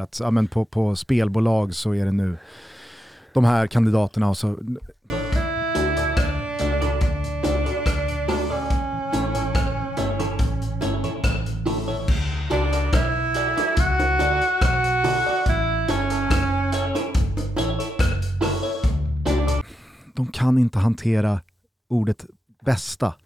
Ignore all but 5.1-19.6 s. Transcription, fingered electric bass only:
5.10 5.29 A1 medium
5.76 6.14 D2 medium
6.17 6.37 D2 medium
6.60 6.98 C#2 medium
7.02 7.40 D2 loud
7.45 7.64 C#2 medium
7.86 8.67 D2 medium
9.13 9.52 A1 loud
9.55 9.75 A1 medium
9.98 10.36 G1 medium
10.40 10.78 A1 loud
10.82 11.02 G1 medium
11.24 12.04 A1 medium
12.09 12.47 D2 loud
12.52 12.90 C#2 medium
12.93 13.53 B1 medium
13.78 14.16 C#2 medium
14.21 14.40 D2 medium
14.62 15.22 B1 loud
15.46 15.85 A1 loud
15.89 16.27 G1 medium
16.31 16.91 F#1 loud
17.15 17.54 G1 loud
17.58 17.77 A1 medium
18.00 18.59 F#1 loud
18.84 19.22 D2 loud
19.27 19.61 C#2 medium

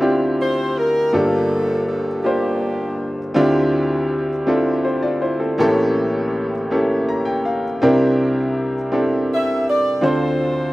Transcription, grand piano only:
0.00 1.10 D2 medium
0.00 1.10 D3 medium
0.00 1.15 C4 medium
0.00 1.13 D4 medium
0.00 1.16 E4 medium
0.00 1.14 F4 medium
0.00 0.02 G4 loud
0.00 0.96 G4 medium
1.12 3.32 G1 medium
1.12 3.33 G2 medium
1.12 2.07 A#3 medium
1.12 2.07 D4 medium
1.12 2.07 F4 medium
1.12 2.08 G4 medium
1.12 2.08 A4 medium
2.24 3.18 A#3 medium
2.24 3.18 D4 medium
2.24 3.18 F4 medium
2.24 3.19 G4 medium
2.24 3.19 C5 medium
3.34 5.55 D2 medium
3.34 5.55 D3 medium
3.34 4.29 C4 medium
3.34 4.29 D4 medium
3.34 4.30 E4 medium
3.34 4.30 F4 medium
3.34 4.30 G4 loud
4.47 4.84 C4 medium
4.47 4.85 D4 medium
4.47 4.83 E4 medium
4.47 4.85 F4 medium
4.47 4.85 A4 medium
4.85 5.02 E4 medium
4.85 5.02 C5 medium
5.03 5.21 F4 medium
5.03 5.21 D5 medium
5.22 5.40 E4 medium
5.22 5.39 C5 medium
5.40 5.75 C4 medium
5.40 5.59 A4 medium
5.58 7.77 A1 medium
5.58 7.77 A2 medium
5.58 6.52 A#3 medium
5.58 6.52 C#4 medium
5.58 6.52 E4 medium
5.58 6.53 G4 medium
5.58 6.53 A4 loud
6.70 7.64 A#3 medium
6.70 7.64 C#4 medium
6.70 7.64 E4 medium
6.70 7.64 G4 medium
6.70 7.64 A4 medium
7.09 7.25 A#5 medium
7.25 7.43 G5 medium
7.45 7.79 F5 medium
7.82 10.00 C2 medium
7.82 9.99 C3 medium
7.82 8.75 C4 medium
7.82 8.75 D4 medium
7.82 8.75 E4 medium
7.82 8.75 G4 medium
7.82 8.75 A#4 loud
8.92 9.85 C4 medium
8.92 9.85 D4 medium
8.92 9.86 E4 medium
8.92 9.85 G4 medium
8.92 9.86 A4 medium
10.01 10.73 D2 medium
10.01 10.73 D3 medium
10.01 10.73 C4 medium
10.01 10.73 D4 medium
10.01 10.73 F4 medium
10.01 10.73 A4 medium
10.01 10.73 C5 medium

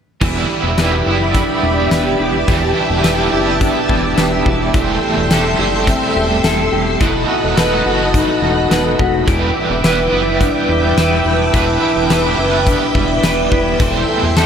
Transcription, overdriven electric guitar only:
0.21 0.76 D3 medium
0.21 0.80 E3 medium
0.21 0.79 G3 medium
0.21 0.79 B3 medium
0.21 0.80 E4 loud
0.77 1.06 D3 medium
0.77 1.07 G3 medium
0.77 1.08 B3 medium
0.82 1.03 E4 medium
1.04 2.50 E4 medium
1.09 2.49 B3 medium
1.14 2.49 G3 soft
2.47 3.02 D3 medium
2.47 3.07 E3 medium
2.47 3.05 G3 loud
2.47 3.06 B3 medium
2.47 3.07 E4 loud
3.04 3.33 D3 medium
3.04 3.33 G3 medium
3.04 3.34 B3 medium
3.08 3.29 E4 medium
3.30 4.76 E4 medium
3.36 4.75 B3 medium
3.40 4.75 G3 medium
4.74 5.31 E2 loud
4.74 5.31 E3 medium
4.74 5.30 G3 medium
4.74 5.29 A3 loud
4.74 5.32 G4 loud
4.74 5.32 C5 medium
5.30 5.60 G3 medium
5.30 5.59 A3 medium
5.30 5.60 G4 medium
5.30 5.56 C5 medium
5.57 7.02 G4 medium
5.57 7.00 C5 medium
5.64 7.02 G3 medium
5.64 7.01 A3 soft
7.00 7.57 E2 medium
7.00 7.61 E3 medium
7.00 7.55 A3 medium
7.00 7.57 D#4 medium
7.00 7.58 F#4 medium
7.00 7.59 B4 loud
7.56 7.85 A3 medium
7.56 7.86 D#4 medium
7.56 7.86 F#4 medium
7.60 7.82 B4 medium
7.83 9.29 B4 medium
7.87 9.28 D#4 medium
7.87 9.28 F#4 medium
7.93 9.27 A3 soft
9.27 9.82 D3 medium
9.27 9.86 E3 medium
9.27 9.85 G3 medium
9.27 9.85 B3 loud
9.27 9.85 B4 medium
9.83 10.12 D3 medium
9.83 10.13 G3 medium
9.83 10.13 B3 medium
9.88 10.09 B4 medium
10.10 11.53 B4 medium
10.15 11.54 B3 medium
10.20 11.54 G3 medium
11.53 12.08 D3 medium
11.53 12.12 E3 medium
11.53 12.10 G3 medium
11.53 12.11 B3 medium
11.53 12.12 B4 loud
12.09 12.38 D3 medium
12.09 12.39 G3 medium
12.09 12.40 B3 medium
12.13 12.35 B4 medium
12.36 13.79 B4 medium
12.41 13.81 B3 medium
12.45 13.81 G3 medium
13.79 14.36 E2 medium
13.79 14.37 E3 medium
13.79 14.36 G3 loud
13.79 14.34 A3 medium
13.79 14.38 G4 medium
13.79 14.38 C5 loud
14.36 14.45 G3 medium
14.36 14.45 A3 medium
14.36 14.45 G4 medium
14.40 14.45 C5 medium

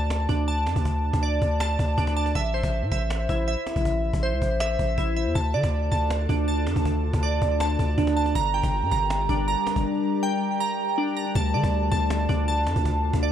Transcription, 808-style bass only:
0.00 0.28 D2 loud
0.29 0.68 D2 loud
0.67 0.75 F2 medium
0.76 1.12 D2 loud
1.13 1.40 D2 loud
1.42 1.78 D2 loud
1.79 1.97 D2 loud
1.98 2.34 D2 loud
2.35 2.62 A1 loud
2.63 2.84 A1 loud
2.82 2.91 A2 loud
2.92 3.28 A1 loud
3.29 3.56 A1 loud
3.76 4.12 A1 loud
4.13 4.34 A1 loud
4.32 4.41 C2 loud
4.42 4.78 A1 loud
4.79 4.97 A1 loud
4.98 5.27 A1 loud
5.26 5.35 E2 loud
5.35 5.56 D2 loud
5.54 5.63 D3 loud
5.63 5.90 D2 loud
5.92 6.28 D2 loud
6.29 6.68 D2 loud
6.67 6.75 F2 loud
6.76 7.12 D2 loud
7.13 7.40 D2 loud
7.42 7.78 D2 loud
7.79 7.97 D2 loud
7.98 8.34 D2 loud
8.35 8.62 G1 loud
8.63 8.84 G1 loud
8.82 8.91 G2 loud
8.92 9.28 G1 loud
9.29 9.56 G1 loud
9.76 9.85 G1 loud
11.35 11.56 D2 loud
11.54 11.63 D3 loud
11.63 11.90 D2 loud
11.92 12.28 D2 loud
12.29 12.68 D2 loud
12.67 12.75 F2 loud
12.76 13.12 D2 loud
13.13 13.31 D2 loud

